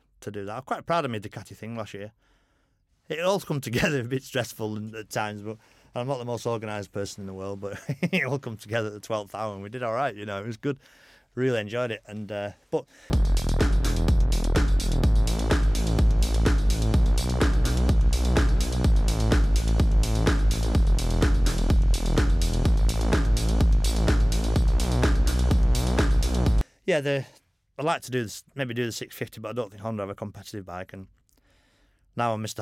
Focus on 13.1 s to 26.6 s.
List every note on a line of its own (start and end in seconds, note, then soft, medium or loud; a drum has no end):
13.13 kick loud
13.13 closed hi-hat medium
13.13 tambourine soft
13.25 closed hi-hat soft
13.25 tambourine soft
13.37 open hi-hat loud
13.37 tambourine medium
13.49 closed hi-hat medium
13.49 tambourine soft
13.61 kick loud
13.61 snare loud
13.61 closed hi-hat medium
13.61 tambourine soft
13.73 closed hi-hat soft
13.73 tambourine soft
13.84 snare soft
13.84 open hi-hat loud
13.84 tambourine medium
13.96 closed hi-hat medium
13.96 tambourine soft
14.08 kick loud
14.08 closed hi-hat medium
14.08 tambourine soft
14.20 closed hi-hat soft
14.32 open hi-hat loud
14.32 tambourine medium
14.44 closed hi-hat medium
14.44 tambourine soft
14.56 kick loud
14.56 snare loud
14.56 closed hi-hat medium
14.56 tambourine soft
14.68 closed hi-hat soft
14.68 tambourine soft
14.80 open hi-hat loud
14.80 tambourine medium
14.92 closed hi-hat medium
14.92 tambourine soft
15.04 kick loud
15.04 closed hi-hat medium
15.04 tambourine soft
15.15 closed hi-hat soft
15.15 tambourine soft
15.27 open hi-hat loud
15.27 ride medium
15.27 tambourine medium
15.39 closed hi-hat medium
15.39 tambourine soft
15.51 kick loud
15.51 snare loud
15.51 closed hi-hat medium
15.51 tambourine soft
15.63 closed hi-hat soft
15.63 tambourine soft
15.75 open hi-hat loud
15.75 ride medium
15.75 tambourine medium
15.87 closed hi-hat medium
15.87 tambourine soft
15.99 kick loud
15.99 closed hi-hat medium
15.99 tambourine soft
16.11 closed hi-hat soft
16.22 open hi-hat loud
16.22 ride medium
16.22 tambourine medium
16.34 closed hi-hat medium
16.34 tambourine soft
16.46 kick loud
16.46 snare loud
16.46 closed hi-hat medium
16.46 tambourine soft
16.58 closed hi-hat soft
16.58 tambourine soft
16.70 open hi-hat loud
16.70 ride medium
16.70 tambourine medium
16.82 closed hi-hat medium
16.82 tambourine soft
16.94 18.82 B1 medium
16.94 kick loud
16.94 closed hi-hat medium
16.94 tambourine soft
17.06 closed hi-hat soft
17.06 tambourine soft
17.18 open hi-hat loud
17.18 ride medium
17.18 tambourine medium
17.30 closed hi-hat medium
17.30 tambourine soft
17.41 kick loud
17.41 snare loud
17.41 closed hi-hat medium
17.41 tambourine soft
17.53 closed hi-hat soft
17.53 tambourine soft
17.65 snare soft
17.65 open hi-hat loud
17.65 ride medium
17.65 tambourine medium
17.77 closed hi-hat medium
17.77 tambourine soft
17.89 kick loud
17.89 closed hi-hat medium
17.89 tambourine soft
18.01 closed hi-hat soft
18.13 open hi-hat loud
18.13 ride medium
18.13 tambourine medium
18.25 closed hi-hat medium
18.25 tambourine soft
18.37 kick loud
18.37 snare loud
18.37 closed hi-hat medium
18.37 tambourine soft
18.49 closed hi-hat soft
18.49 tambourine soft
18.61 open hi-hat loud
18.61 ride medium
18.61 tambourine medium
18.72 closed hi-hat medium
18.72 tambourine soft
18.84 kick loud
18.84 closed hi-hat medium
18.84 tambourine soft
18.96 closed hi-hat soft
18.96 tambourine soft
19.08 open hi-hat loud
19.08 ride medium
19.08 tambourine medium
19.20 closed hi-hat medium
19.20 tambourine soft
19.32 kick loud
19.32 snare loud
19.32 closed hi-hat medium
19.32 tambourine soft
19.44 closed hi-hat soft
19.44 tambourine soft
19.56 open hi-hat loud
19.56 ride medium
19.56 tambourine medium
19.68 closed hi-hat soft
19.68 tambourine soft
19.80 kick loud
19.80 closed hi-hat medium
19.80 tambourine soft
19.92 closed hi-hat soft
20.03 open hi-hat loud
20.03 ride medium
20.03 tambourine medium
20.15 closed hi-hat soft
20.15 tambourine soft
20.27 kick loud
20.27 snare loud
20.27 closed hi-hat medium
20.27 tambourine soft
20.39 closed hi-hat soft
20.39 tambourine soft
20.51 open hi-hat loud
20.51 ride medium
20.51 tambourine medium
20.63 closed hi-hat soft
20.63 tambourine soft
20.75 kick loud
20.75 closed hi-hat medium
20.75 tambourine soft
20.87 closed hi-hat soft
20.87 tambourine soft
20.99 open hi-hat loud
20.99 ride medium
20.99 tambourine medium
21.10 closed hi-hat soft
21.10 tambourine soft
21.22 kick loud
21.22 snare loud
21.22 closed hi-hat soft
21.22 tambourine soft
21.34 closed hi-hat soft
21.34 tambourine soft
21.46 snare soft
21.46 open hi-hat loud
21.46 ride medium
21.46 tambourine medium
21.58 closed hi-hat medium
21.58 tambourine soft
21.70 kick loud
21.70 closed hi-hat medium
21.70 tambourine soft
21.82 closed hi-hat soft
21.94 open hi-hat loud
21.94 ride medium
21.94 tambourine medium
22.06 closed hi-hat soft
22.06 tambourine soft
22.18 kick loud
22.18 snare loud
22.18 closed hi-hat medium
22.18 tambourine soft
22.30 closed hi-hat soft
22.30 tambourine soft
22.42 open hi-hat loud
22.42 ride medium
22.42 tambourine medium
22.54 closed hi-hat soft
22.54 tambourine soft
22.65 kick loud
22.65 closed hi-hat medium
22.65 tambourine soft
22.77 closed hi-hat soft
22.77 tambourine soft
22.89 open hi-hat loud
22.89 ride medium
22.89 tambourine medium
23.01 closed hi-hat soft
23.01 tambourine soft
23.13 kick loud
23.13 snare loud
23.13 closed hi-hat soft
23.13 tambourine soft
23.25 closed hi-hat soft
23.25 tambourine soft
23.37 open hi-hat loud
23.37 ride medium
23.37 tambourine medium
23.49 closed hi-hat soft
23.49 tambourine soft
23.61 kick loud
23.61 closed hi-hat medium
23.61 tambourine soft
23.72 closed hi-hat soft
23.84 open hi-hat loud
23.84 ride medium
23.84 tambourine medium
23.96 closed hi-hat medium
23.96 tambourine soft
24.08 kick loud
24.08 snare loud
24.08 closed hi-hat medium
24.08 tambourine soft
24.20 closed hi-hat soft
24.20 tambourine soft
24.32 open hi-hat loud
24.32 ride medium
24.32 tambourine medium
24.44 closed hi-hat medium
24.44 tambourine soft
24.56 26.44 B1 medium
24.56 kick loud
24.56 closed hi-hat medium
24.56 tambourine soft
24.68 closed hi-hat soft
24.68 tambourine soft
24.80 open hi-hat loud
24.80 ride medium
24.80 tambourine medium
24.92 closed hi-hat medium
24.92 tambourine soft
25.03 kick loud
25.03 snare loud
25.03 closed hi-hat medium
25.03 tambourine soft
25.15 closed hi-hat soft
25.15 tambourine soft
25.27 snare soft
25.27 open hi-hat loud
25.27 ride medium
25.27 tambourine medium
25.39 closed hi-hat medium
25.39 tambourine soft
25.51 kick loud
25.51 closed hi-hat medium
25.51 tambourine soft
25.63 closed hi-hat soft
25.75 open hi-hat loud
25.75 ride medium
25.75 tambourine medium
25.87 closed hi-hat medium
25.87 tambourine soft
25.99 kick loud
25.99 snare loud
25.99 closed hi-hat medium
25.99 tambourine soft
26.11 closed hi-hat soft
26.11 tambourine soft
26.23 open hi-hat loud
26.23 ride medium
26.23 tambourine medium
26.35 closed hi-hat medium
26.35 tambourine soft
26.46 kick loud
26.46 closed hi-hat medium
26.46 tambourine soft
26.58 closed hi-hat soft